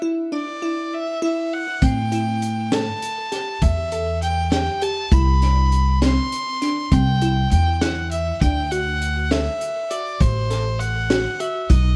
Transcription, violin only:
0.34 D5
0.94 E5
1.23 E5
1.53 F#5
1.83 G5
2.73 A5
3.62 E5
4.23 G5
4.53 G5
4.83 A5
5.13 B5
6.03 C6
6.93 G5
7.52 G5
7.82 F#5
8.11 E5
8.42 G5
8.72 F#5
9.31 E5
9.91 D5
10.21 C5
10.80 F#5
11.40 E5
11.70 D#5

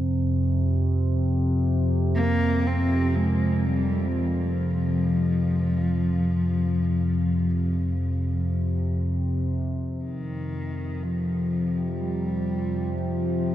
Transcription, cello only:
2.16 A#3
2.67 C4
3.16 G#3
3.67 G3
4.16 F3
10.04 D#3
11.03 F3
12.01 G3
12.99 F3

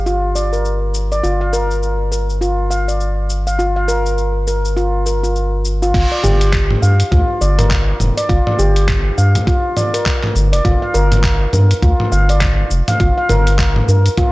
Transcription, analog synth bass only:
Already playing: G1
1.24 G1
5.94 G1
6.24 G1
6.82 G2
7.12 D2
7.41 G1
8.00 F1
8.29 G1
8.59 G1
9.18 G2
10.35 G1
10.53 F1
10.65 G1
10.94 G1
11.53 G2
11.82 D2
12.12 G1
12.71 F1
13.00 G1
13.29 G1
13.88 G2

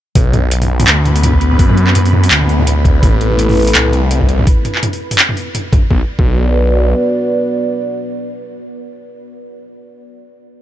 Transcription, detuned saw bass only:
0.15 B1
0.88 D2
1.59 F#2
2.31 D2
3.03 A1
3.76 C2
5.91 B1
6.19 B1

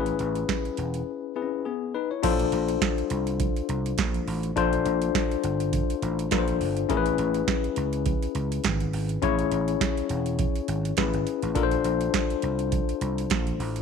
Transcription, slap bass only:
Already playing: A1
0.20 A1
0.78 E1
2.23 A#1
2.52 A#1
3.11 C2
3.69 C2
3.98 A#1
4.27 A1
4.57 A#1
4.86 A#1
5.44 G1
6.02 A1
6.32 A#1
6.61 G1
6.90 A1
7.19 A1
7.77 C#2
8.35 C#2
8.64 G#1
8.93 G#1
9.23 A1
9.51 A1
10.10 E1
10.68 G#1
10.97 A1
11.14 G#1
11.43 A1
11.55 A#1
11.85 A#1
12.43 C2
13.01 C2
13.31 A#1
13.60 A1

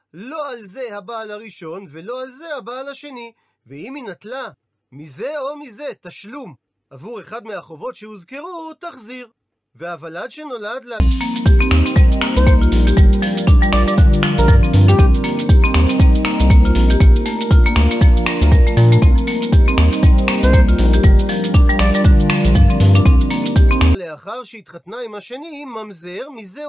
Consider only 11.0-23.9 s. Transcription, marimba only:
11.21 A#3
11.46 G4
11.60 C4
11.86 C4
11.96 G3
12.21 A#3
12.47 A#3
12.61 F4
12.87 G4
12.97 G3
13.22 F3
13.47 D4
13.62 G3
13.87 G3
13.98 D3
14.23 F3
14.48 F3
14.63 C4
14.88 D4
14.99 C4
15.24 A#3
15.49 G4
15.64 C4
15.89 C4
16.00 G3
16.25 A#3
16.50 A#3
16.65 F4
16.90 G4
17.00 A#3
17.26 A3
17.51 F4
17.66 A#3
17.91 A#3
18.01 F3
18.26 A#4
18.52 A#4
18.67 A3
18.77 F3
18.92 A3
19.02 C4
19.28 A#3
19.53 G4
19.68 C4
19.93 C4
20.03 G3
20.29 A#3
20.54 A#3
20.68 F4
20.94 G4
21.04 G3
21.29 F3
21.54 D4
21.69 G3
21.95 G3
22.05 D3
22.30 F3
22.55 F3
22.70 C4
22.95 D4
23.05 C4
23.31 A#3
23.56 G4
23.71 C4

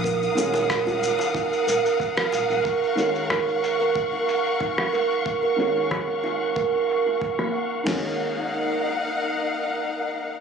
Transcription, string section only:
Already playing: A#4 F5 F#5 D#6
2.65 C#6
7.87 D#4 A#4 F5 F#5

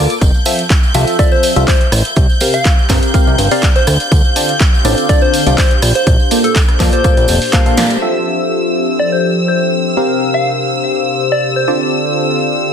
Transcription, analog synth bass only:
0.21 F1
0.95 C2
1.56 C2
1.92 A1
2.17 C2
2.90 G1
3.27 C2
3.38 G1
3.87 D2
4.12 D2
4.85 A1
5.46 C2
5.82 A#1
6.07 A#1
6.80 F2
7.17 A#1
7.29 F1
7.77 A#2

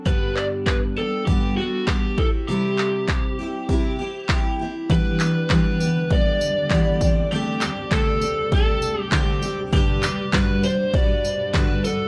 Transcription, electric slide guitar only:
0.07 B4
0.37 D5
0.67 B4
0.98 A4
1.26 G4
1.57 F#4
1.87 G4
2.18 A4
2.49 G4
4.92 B4
5.51 B4
6.13 D5
7.32 G4
7.93 A4
8.54 A4
9.01 G4
9.14 G4
9.74 G4
10.34 B4
10.65 C5
10.95 D5
11.54 B4
11.85 A4

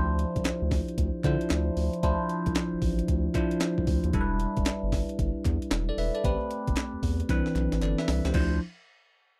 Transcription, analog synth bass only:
Already playing: D2
0.36 C2
0.45 D2
0.62 D2
0.98 D2
1.24 D3
1.51 D2
1.77 D2
2.03 D2
2.47 C2
2.73 A1
2.82 A1
3.09 D2
3.78 C2
3.88 D2
4.04 D#2
4.13 E1
4.57 E1
4.66 G1
4.83 G1
5.19 G1
5.45 E2
5.71 E1
5.98 E1
6.24 A1
6.68 G1
6.93 E2
7.03 E2
7.29 C2
7.55 B1
7.73 A1
7.82 G1
8.08 C2
8.25 C#2
8.34 D2

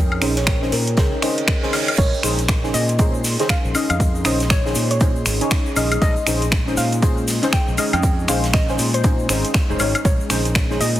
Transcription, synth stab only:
Already playing: C#4 D#4 G#4 D#5
0.21 C#4 D#4 G#4 C5
0.62 C#4 D#4 G#4 C5
0.97 C#4 D#4 G#4 C5
1.22 C#4 D#4 G#4 C5
1.63 C#4 D#4 G#4 C5
1.73 C#4 D#4 G#4 C#5
2.23 C#4 D#4 G#4 C5
2.63 C#4 D#4 G#4 C5
2.99 C#4 D#4 G#4 C5
3.39 C#4 D#4 G#4 C5
3.74 C#4 D#4 G#4 D#5
4.25 C#4 D#4 G#4 C5
4.65 C#4 D#4 G#4 C5
5.00 C#4 D#4 G#4 C5
5.41 C#4 D#4 G#4 C#5
5.76 C#4 D#4 G#4 D#5
6.26 C#4 D#4 G#4 C5
6.67 C#4 D#4 G#4 C5
7.02 C#4 D#4 G#4 C5
7.42 C#4 D#4 G#4 C5
7.78 C#4 D#4 G#4 D#5
8.28 C#4 D#4 G#4 C5
8.68 C#4 D#4 G#4 C5
9.04 C#4 D#4 G#4 C5
9.29 C#4 D#4 G#4 C5
9.69 C#4 D#4 G#4 C5
9.79 C#4 D#4 G#4 C#5
10.30 C#4 D#4 G#4 C5
10.70 C#4 D#4 G#4 C5

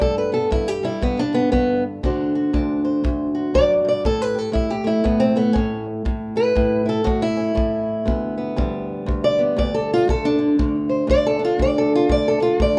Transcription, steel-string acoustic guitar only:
Already playing: G3 B3
0.00 G2 A4
0.18 B4
0.32 B3 A4
0.51 G2 E4
0.68 G4
0.83 G3 E4
1.01 G2 B3
1.19 D4
1.33 D3 B3
1.52 G2 B3
2.03 D2 D3 D4 F#4 C5
2.35 F#4
2.53 D2 D4
2.85 C5
3.04 D2
3.35 F#4
3.54 F#2 D5
3.85 G2 D5
4.05 A2 A4
4.22 B4
4.35 G4 A4
4.52 A2 E4
4.70 G4
4.84 A3 E4
5.04 A2 B3
5.20 C4
5.36 A3 B3
5.53 A2 C#4
6.05 A2
6.36 E4 B4
6.55 A2 E4
6.86 E4 A4
7.04 A2 F#4
7.22 E4
7.37 C#4
7.55 A2
8.06 D2 B3
8.38 B3
8.56 D2 G3
9.06 D2
9.24 D5
9.39 B3
9.56 D2 D5
9.74 A4
9.94 F4
10.08 D2 A4
10.25 D4
10.39 D3
10.59 D2 D3
10.89 C5
11.07 D2 D5
11.27 A4
11.39 D4
11.45 F4
11.59 D2 D5
11.78 A4
11.95 F4
12.10 D2 D5
12.28 A4
12.40 D4 F4
12.60 D2 D5

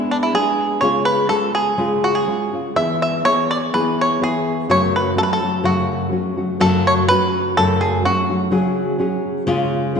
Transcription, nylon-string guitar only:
Already playing: G#3 B3 D4 G#4
0.34 G#3 B3 D4 G#4
0.81 C#3 G#3 C#4 F4 G#4
1.29 G#3 C#4 F4 G#4
1.78 C#3 G#3 C#4 F4 G#4
2.28 G#3 C#4 F4 G#4
2.53 C#4 F4 G#4
2.76 E3 B3 E4 G#4
3.25 E3 B3 E4 G#4
3.73 E3 B3 E4 G#4
4.21 E3 B3 E4 G#4
4.69 F#2 C#3 F#3 A3 C#4 F#4
5.16 F#3 A3 C#4 F#4
5.41 F#3 A3 C#4 F#4
5.63 F#2 C#3 F#3 A3 C#4 F#4
6.11 F#3 A3 C#4 F#4
6.37 F#3 A3 C#4 F#4
6.60 F#2 C#3 F#3 A3 C#4 F#4
7.10 F#3 A3 C#4 F#4
7.57 F#2 C#3 F#3 A3 C#4 F#4
8.05 F#3 A3 C#4 F#4
8.30 F#3 A3 C#4 F#4
8.51 C#3 F#3 C#4 F#4 G#4
8.99 F#3 C#4 F#4 G#4
9.47 C#3 G#3 C#4 F4 G#4
9.95 G#3 C#4

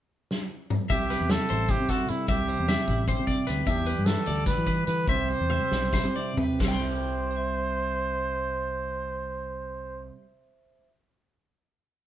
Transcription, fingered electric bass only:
0.90 C2
1.20 E2
1.51 A1
1.80 C3
2.10 C3
2.29 C2
2.59 E2
2.88 A1
3.19 C3
3.49 D2
3.67 E2
3.98 G2
4.28 D2
4.58 E3
4.88 E3
5.07 C2
5.40 E2
5.72 B1
6.04 C3
6.37 C3
6.60 C2

